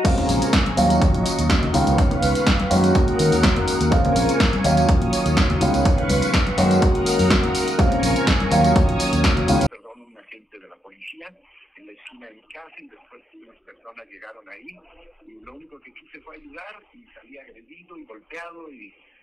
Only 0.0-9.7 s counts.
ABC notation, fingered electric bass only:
X:1
M:4/4
L:1/16
Q:"Swing 16ths" 1/4=124
K:Ebdor
V:1 name="Fingered electric bass" clef=bass
z2 B,,, z3 E,,2 E,, B,,, z E,,3 D,, D,, | z2 D,, z3 G,,2 z2 E, E,,2 G,,, z E,, | z2 B,,, z3 E,,2 E,, B,,, z E,,3 D,, D,, | z2 D,, z3 G,,2 z3 G,, E,, z3 |
z2 B,,, z3 E,,2 E,, B,,, z E,,3 D,, D,, |]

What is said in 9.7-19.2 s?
perdón, un agente de la policía en la esquina de mi casa y después unas personas llegaron ahí y lo único que quise fue ayudar y salí agredido y golpeado y,